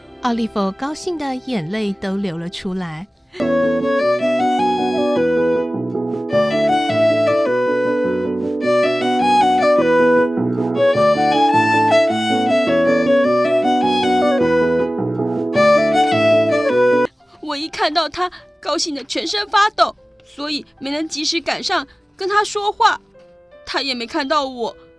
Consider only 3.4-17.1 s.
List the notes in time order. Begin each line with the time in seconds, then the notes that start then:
Already playing: B3 C#4 A4
3.41 E2 C#5
3.62 B3 C#4 A4
3.81 B3 C#4 A4 C#5
3.99 B2 D5
4.20 B3 D4 F#4 E5
4.39 B3 D4 F#4 F#5
4.58 F#2 G#5
4.78 B3 D4 F#4 F#5
4.93 B3 D4 E5
4.97 F#4 D5
5.16 E2 B4
5.36 B3 E4 G#4
5.55 B3 E4 G#4
5.74 B1
5.94 B3 E4 G#4
6.13 B3 E4 G#4
6.30 D2 D5
6.51 D4 E4 A4 E5
6.69 D4 E4 A4 F#5
6.89 A1 E5
7.10 D4 E4 A4
7.27 D4 E4 A4 D5
7.45 B2 B4
7.66 B3 D4 A4
7.85 B3 D4 A4
8.04 F#2
8.24 B3 D4 A4
8.42 B3 D4 A4
8.62 B2 D5
8.83 B3 D4 F#4 E5
9.01 B3 D4 F#4 F#5
9.20 F#2 G#5
9.40 B3 D4 F#4 F#5
9.60 B3 D4 F#4 D5
9.78 E2 B4
9.99 B3 E4 G#4
10.17 B3 E4 G#4
10.37 B1
10.57 B3 E4 G#4
10.76 B3 E4 G#4 C#5
10.93 D2 D5
11.15 D4 E4 A4 F#5
11.32 D4 E4 A4 G#5
11.51 A1 A5
11.73 D4 E4 A4
11.90 D4 E4 A4 E5
12.09 A2 F#5
12.30 B3 C#4 A4
12.48 B3 C#4 A4 E5
12.67 E2 C#5
12.86 B3 C#4 A4 D5
13.05 B3 C#4 A4 C#5
13.24 B2 D5
13.44 B3 D4 F#4 E5
13.63 B3 D4 F#4 F#5
13.82 F#2 G#5
14.02 B3 D4 F#4 F#5
14.22 B3 D4 F#4 D5
14.32 C#5
14.39 E2 B4
14.61 B3 E4 G#4
14.79 B3 E4 G#4
14.98 B1
15.18 B3 E4 G#4
15.37 B3 E4 G#4
15.54 D2 D5
15.75 D4 E4 A4 E5
15.94 D4 E4 A4 F#5
16.05 F#5
16.12 A1 E5
16.32 D4 E4 A4
16.46 E5
16.51 D4 E4 A4 D5
16.64 C#5
16.69 B2 B4
16.91 B3 D4 A4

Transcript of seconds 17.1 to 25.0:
我一看到他，高兴的全身发抖，所以没能及时赶上跟他说话。他也没看到我，